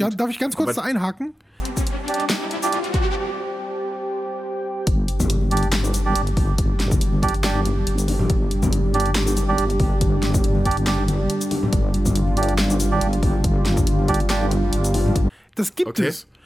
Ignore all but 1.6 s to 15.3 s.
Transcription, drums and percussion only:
1.65 closed hi-hat medium
1.77 kick medium
1.77 shaker medium
1.87 closed hi-hat medium
2.08 closed hi-hat medium
2.14 closed hi-hat medium
2.20 closed hi-hat soft
2.30 snare loud
2.30 closed hi-hat medium
2.51 closed hi-hat medium
2.63 shaker medium
2.73 closed hi-hat medium
2.84 closed hi-hat soft
2.94 kick loud
2.94 closed hi-hat medium
4.87 kick loud
4.87 closed hi-hat medium
5.08 closed hi-hat medium
5.20 kick medium
5.20 high conga medium
5.20 low conga medium
5.20 shaker medium
5.30 closed hi-hat medium
5.41 high conga medium
5.51 closed hi-hat medium
5.57 closed hi-hat medium
5.63 closed hi-hat soft
5.73 snare loud
5.73 clap medium
5.73 closed hi-hat medium
5.84 high bongo medium
5.84 shaker medium
5.94 closed hi-hat medium
5.94 high bongo medium
5.94 shaker medium
6.15 closed hi-hat medium
6.27 closed hi-hat soft
6.37 kick loud
6.37 open hi-hat medium
6.37 high conga medium
6.58 kick loud
6.58 closed hi-hat medium
6.80 snare medium
6.80 closed hi-hat medium
6.91 kick loud
6.91 high conga medium
6.91 shaker medium
7.01 closed hi-hat medium
7.13 high conga medium
7.23 kick medium
7.23 closed hi-hat medium
7.29 closed hi-hat medium
7.34 closed hi-hat soft
7.44 snare loud
7.44 clap loud
7.44 closed hi-hat medium
7.55 high bongo medium
7.65 closed hi-hat medium
7.65 high conga medium
7.87 closed hi-hat medium
7.98 closed hi-hat soft
7.98 shaker medium
8.08 open hi-hat medium
8.08 high bongo medium
8.08 high conga medium
8.19 low conga medium
8.30 kick loud
8.30 closed hi-hat medium
8.51 closed hi-hat medium
8.63 kick medium
8.63 high conga medium
8.63 low conga medium
8.63 shaker medium
8.73 closed hi-hat medium
8.84 high conga medium
8.94 closed hi-hat soft
9.00 closed hi-hat medium
9.06 closed hi-hat soft
9.15 snare loud
9.15 clap medium
9.15 closed hi-hat medium
9.27 high bongo medium
9.27 shaker medium
9.37 closed hi-hat medium
9.37 high bongo medium
9.37 shaker medium
9.58 closed hi-hat medium
9.70 closed hi-hat soft
9.80 kick loud
9.80 open hi-hat medium
9.80 high conga medium
10.01 kick loud
10.01 closed hi-hat medium
10.23 snare medium
10.23 closed hi-hat medium
10.34 kick loud
10.34 high conga medium
10.34 shaker medium
10.44 closed hi-hat medium
10.55 high conga medium
10.65 kick medium
10.65 closed hi-hat soft
10.71 closed hi-hat medium
10.77 closed hi-hat soft
10.87 snare loud
10.87 clap medium
10.87 closed hi-hat medium
10.98 high bongo medium
11.08 closed hi-hat medium
11.08 high conga medium
11.30 closed hi-hat medium
11.41 closed hi-hat soft
11.41 shaker medium
11.51 open hi-hat medium
11.51 high bongo medium
11.51 high conga medium
11.63 low conga medium
11.73 kick loud
11.73 closed hi-hat medium
11.94 closed hi-hat medium
12.05 kick medium
12.05 high conga medium
12.05 low conga medium
12.05 shaker medium
12.16 closed hi-hat medium
12.27 high conga medium
12.37 closed hi-hat soft
12.43 closed hi-hat medium
12.49 closed hi-hat soft
12.58 snare loud
12.58 clap medium
12.58 closed hi-hat medium
12.70 high bongo medium
12.70 shaker medium
12.80 closed hi-hat medium
12.80 high bongo medium
12.80 shaker medium
13.01 closed hi-hat medium
13.13 closed hi-hat soft
13.23 kick loud
13.23 open hi-hat medium
13.23 high conga medium
13.44 kick loud
13.44 closed hi-hat medium
13.66 snare medium
13.66 closed hi-hat medium
13.77 kick loud
13.77 high conga medium
13.77 shaker medium
13.87 closed hi-hat medium
13.99 high conga medium
14.08 kick medium
14.08 closed hi-hat medium
14.14 closed hi-hat medium
14.20 closed hi-hat soft
14.30 snare loud
14.30 clap medium
14.30 closed hi-hat medium
14.41 high bongo medium
14.51 closed hi-hat medium
14.51 high conga medium
14.73 closed hi-hat medium
14.84 closed hi-hat soft
14.84 shaker medium
14.94 open hi-hat medium
14.94 high bongo medium
14.94 high conga medium
15.06 low conga medium
15.16 kick loud
15.16 closed hi-hat medium

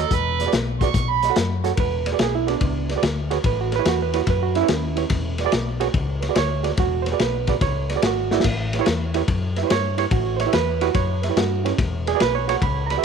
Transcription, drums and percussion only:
0.11 kick loud
0.11 closed hi-hat medium
0.40 snare soft
0.40 closed hi-hat medium
0.52 snare loud
0.52 closed hi-hat medium
0.81 kick medium
0.81 snare soft
0.81 closed hi-hat medium
0.94 kick loud
0.94 snare soft
0.94 closed hi-hat medium
1.23 snare soft
1.23 closed hi-hat medium
1.36 snare loud
1.36 closed hi-hat medium
1.64 snare soft
1.64 closed hi-hat medium
1.77 kick loud
1.77 ride medium
2.06 snare soft
2.06 ride medium
2.19 snare loud
2.19 ride medium
2.48 snare soft
2.48 ride medium
2.61 kick loud
2.61 ride medium
2.89 snare soft
2.89 ride soft
3.03 snare loud
3.03 ride medium
3.31 snare soft
3.31 ride medium
3.44 kick loud
3.44 ride medium
3.72 snare soft
3.72 ride medium
3.85 snare loud
3.85 ride medium
4.14 snare soft
4.14 ride medium
4.27 kick loud
4.27 snare soft
4.27 ride medium
4.55 snare soft
4.55 ride medium
4.68 snare loud
4.68 ride medium
4.97 snare soft
4.97 ride medium
5.10 kick loud
5.10 snare soft
5.10 ride medium
5.38 snare soft
5.38 ride medium
5.52 snare loud
5.52 ride medium
5.81 snare soft
5.81 ride medium
5.94 kick loud
5.94 ride medium
6.22 snare soft
6.22 ride medium
6.35 snare loud
6.35 ride medium
6.64 snare soft
6.64 ride medium
6.77 kick loud
6.77 snare soft
6.77 ride medium
7.06 snare soft
7.06 ride medium
7.19 snare medium
7.19 ride medium
7.47 kick medium
7.47 snare soft
7.47 ride medium
7.61 kick loud
7.61 snare soft
7.61 ride medium
7.90 snare soft
7.90 ride medium
8.02 snare loud
8.02 ride medium
8.31 snare medium
8.40 snare medium
8.40 crash medium
8.40 ride medium
8.44 kick loud
8.44 snare soft
8.73 snare soft
8.73 ride medium
8.86 snare loud
8.86 ride medium
9.14 snare soft
9.14 ride medium
9.28 kick loud
9.28 ride medium
9.56 snare soft
9.56 ride medium
9.70 snare loud
9.70 ride medium
9.98 snare soft
9.98 ride medium
10.11 kick loud
10.11 ride medium
10.40 snare soft
10.40 ride medium
10.53 snare loud
10.53 ride medium
10.81 snare soft
10.81 ride medium
10.94 kick loud
10.94 snare soft
10.94 ride medium
11.23 snare soft
11.23 ride medium
11.37 snare loud
11.37 ride medium
11.66 snare soft
11.66 ride medium
11.78 kick loud
11.78 snare soft
11.78 ride medium
12.07 snare soft
12.07 ride medium
12.20 snare loud
12.20 ride medium
12.49 snare soft
12.49 ride medium
12.62 kick loud
12.62 ride medium
12.90 snare soft
12.90 ride medium

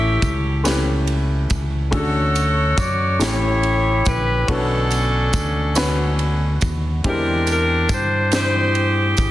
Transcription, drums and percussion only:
0.22 kick medium
0.22 ride soft
0.22 tambourine medium
0.65 snare loud
0.65 ride medium
0.65 tambourine medium
1.07 ride soft
1.50 kick medium
1.50 ride soft
1.50 tambourine soft
1.93 kick loud
1.93 ride medium
2.35 ride soft
2.35 tambourine medium
2.78 kick medium
2.78 ride soft
2.78 tambourine medium
3.20 snare loud
3.20 ride medium
3.20 tambourine loud
3.63 ride soft
4.05 kick loud
4.05 ride soft
4.05 tambourine soft
4.48 kick loud
4.48 ride medium
4.91 ride soft
4.91 tambourine medium
5.33 kick medium
5.33 ride soft
5.33 tambourine medium
5.75 snare loud
5.75 ride medium
5.75 tambourine medium
6.19 ride soft
6.61 kick medium
6.61 ride soft
6.61 tambourine soft
7.04 kick loud
7.04 ride medium
7.47 ride medium
7.47 tambourine medium
7.89 kick medium
7.89 ride soft
7.89 tambourine medium
8.32 snare loud
8.32 ride medium
8.32 tambourine medium
8.75 ride soft
9.17 kick medium
9.17 ride soft
9.17 tambourine soft

